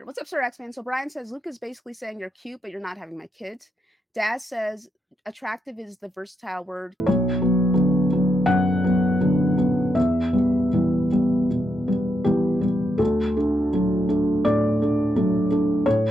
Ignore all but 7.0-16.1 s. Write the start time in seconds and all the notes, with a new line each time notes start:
7.06 B1 C#5
7.42 F#3 B3
7.74 D3 F#3 B3
8.13 F#3 B3
8.46 F#2 F#5
8.84 F#3 B3
9.20 D3 F#3 B3
9.57 F#3 B3
9.95 E2 E5
10.33 G3 B3
10.73 E3 G3 B3
11.12 G3 B3
11.50 B2
11.88 G3 B3
12.24 E3 G3 B3 G4
12.61 G3 B3
12.98 D2 A4
13.37 A3 D4
13.73 F#3 A3 D4
14.09 A3 D4
14.45 A2 D5
14.82 A3 D4
15.16 F#3 A3 D4
15.51 A3 D4
15.86 A2 C#5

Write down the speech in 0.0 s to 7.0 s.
What's up, Sir X Man? So Brian says Luke is basically saying you're cute, but you're not having my kids. Daz says attractive is the versatile word.